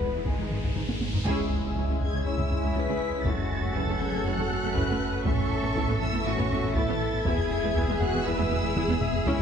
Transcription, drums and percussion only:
0.01 taiko medium
0.26 taiko medium
0.38 taiko mid soft
0.50 taiko mid medium
0.63 taiko medium
0.76 taiko low-mid loud
0.89 taiko high loud
1.01 taiko high loud
1.14 taiko low loud
1.26 taiko loud
1.39 taiko low medium
1.51 taiko low medium
1.76 taiko medium
2.01 taiko low medium
2.39 taiko low medium
2.51 taiko low medium
2.75 taiko medium
3.26 taiko loud
3.38 taiko low medium
3.51 taiko low medium
3.75 taiko medium
4.01 taiko low medium
4.38 taiko low medium
4.50 taiko low medium
4.75 taiko medium
5.26 taiko loud
5.39 taiko low medium
5.51 taiko low medium
5.76 taiko medium
6.01 taiko low medium
6.14 taiko rim soft
6.38 taiko low medium
6.51 taiko low medium
6.75 taiko medium
7.26 taiko loud
7.38 taiko low medium
7.51 taiko low medium
7.76 taiko medium
8.01 taiko low medium
8.39 taiko low medium
8.52 taiko low medium
8.76 taiko mid loud
8.88 taiko high loud
9.01 taiko low-mid loud
9.13 taiko low loud
9.26 taiko loud

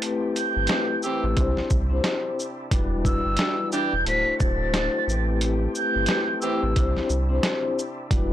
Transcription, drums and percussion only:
0.02 closed hi-hat loud
0.36 closed hi-hat medium
0.36 shaker medium
0.67 snare loud
0.67 closed hi-hat medium
1.03 shaker medium
1.37 kick medium
1.37 closed hi-hat medium
1.57 snare soft
1.70 kick loud
1.70 shaker medium
2.04 snare loud
2.04 closed hi-hat medium
2.39 shaker medium
2.71 kick loud
2.71 closed hi-hat loud
3.05 kick medium
3.05 shaker medium
3.37 snare loud
3.37 closed hi-hat medium
3.72 shaker medium
4.06 closed hi-hat medium
4.40 kick loud
4.40 shaker medium
4.74 snare loud
4.74 closed hi-hat medium
5.09 shaker medium
5.41 closed hi-hat loud
5.75 shaker medium
6.06 snare loud
6.06 closed hi-hat medium
6.42 shaker medium
6.76 kick medium
6.76 closed hi-hat medium
6.97 snare soft
7.10 shaker medium
7.43 snare loud
7.43 closed hi-hat medium
7.79 shaker medium
8.11 kick loud
8.11 closed hi-hat loud

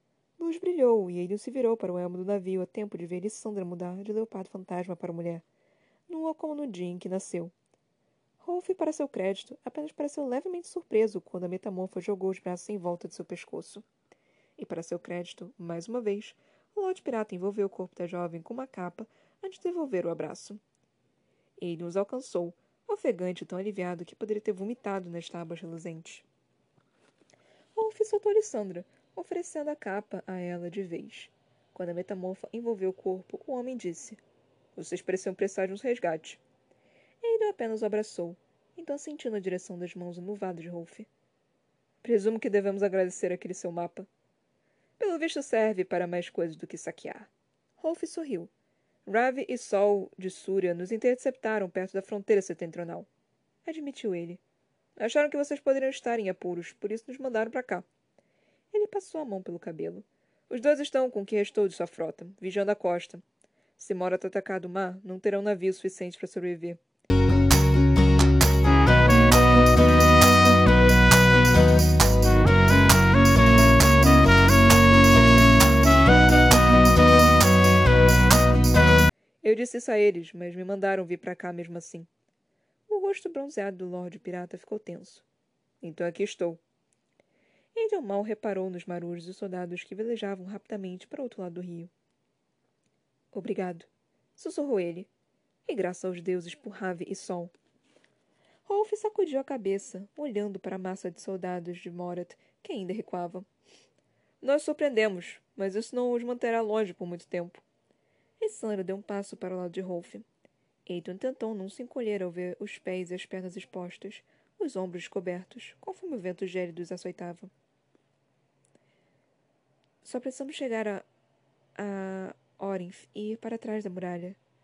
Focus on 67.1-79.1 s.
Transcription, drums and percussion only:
67.51 clap medium
67.51 tambourine loud
68.20 clap medium
68.42 clap loud
68.42 tambourine loud
69.10 tambourine medium
69.32 clap medium
69.32 tambourine loud
69.43 tambourine soft
69.66 tambourine medium
69.77 tambourine soft
69.89 tambourine soft
70.00 tambourine medium
70.22 clap medium
70.22 tambourine loud
70.34 tambourine soft
70.45 tambourine medium
70.89 tambourine medium
71.12 clap loud
71.12 tambourine loud
71.23 tambourine soft
71.45 tambourine medium
71.56 tambourine soft
71.68 tambourine soft
71.79 tambourine medium
72.01 clap loud
72.01 tambourine medium
72.12 tambourine soft
72.22 tambourine medium
72.68 tambourine medium
72.90 clap loud
72.90 tambourine loud
73.25 tambourine medium
73.36 tambourine soft
73.46 tambourine soft
73.58 tambourine medium
73.80 clap medium
73.80 tambourine loud
73.91 tambourine soft
74.03 tambourine medium
74.26 tambourine soft
74.37 tambourine soft
74.48 tambourine medium
74.71 clap medium
74.71 tambourine loud
74.94 tambourine soft
75.04 tambourine medium
75.27 tambourine soft
75.38 tambourine medium
75.49 tambourine soft
75.60 clap loud
75.60 tambourine medium
75.83 tambourine medium
76.29 tambourine medium
76.51 clap loud
76.51 tambourine loud
76.62 tambourine soft
76.85 tambourine medium
76.97 tambourine soft
77.08 tambourine soft
77.19 tambourine medium
77.41 clap loud
77.41 tambourine loud
77.53 tambourine soft
77.64 tambourine medium
78.08 tambourine medium
78.31 clap loud
78.31 tambourine loud
78.64 tambourine medium
78.76 tambourine soft
78.87 tambourine soft
78.98 tambourine medium

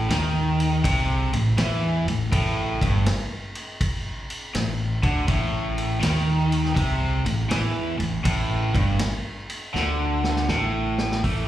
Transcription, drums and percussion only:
0.10 snare loud
0.10 ride medium
0.60 ride medium
0.84 kick loud
0.84 ride medium
1.33 ride medium
1.58 snare loud
1.58 ride medium
2.08 ride medium
2.32 kick loud
2.32 ride loud
2.82 kick loud
2.82 ride medium
3.06 snare loud
3.06 ride medium
3.55 ride medium
3.81 kick loud
3.81 ride medium
4.30 ride medium
4.55 snare loud
4.55 ride medium
5.03 kick loud
5.03 ride medium
5.28 kick loud
5.28 ride medium
5.78 ride medium
6.03 snare loud
6.03 ride loud
6.52 ride medium
6.65 snare soft
6.77 kick loud
6.77 ride medium
7.26 ride medium
7.51 snare loud
7.51 ride medium
8.00 ride medium
8.25 kick loud
8.25 ride loud
8.75 kick loud
8.75 ride medium
8.99 snare loud
8.99 ride loud
9.50 ride medium
9.75 snare medium
10.24 snare medium
10.36 snare medium
10.48 snare medium
10.98 snare medium
11.12 snare medium
11.24 kick loud
11.24 open hi-hat medium

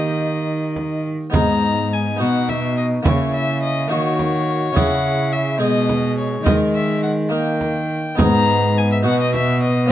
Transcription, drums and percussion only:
0.76 frame drum soft
1.34 frame drum medium
2.49 frame drum soft
3.05 frame drum medium
4.19 frame drum soft
4.77 frame drum medium
5.89 frame drum medium
6.46 frame drum medium
7.61 frame drum soft
8.19 frame drum medium
9.34 frame drum soft

